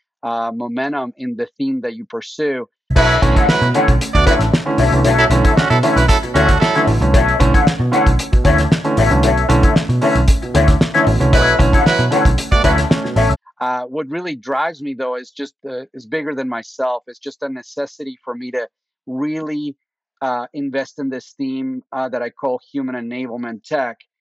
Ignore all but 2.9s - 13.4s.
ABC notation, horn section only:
X:1
M:4/4
L:1/16
Q:1/4=115
K:Bm
V:1 name="Horn section"
[F,EB]2 z [F,EA] [F,EB]2 z3 [A,Fd] [F,EB] z4 z | z [F,EA] z [F,EA] [D,CF] [F,EA] z [F,EB] [F,EA] z [D,CF]2 [F,EA]2 z2 | z16 | z16 |
[F,EB]2 z [F,EA] [F,EB]2 z3 [A,Fd] [F,EB] z4 z |]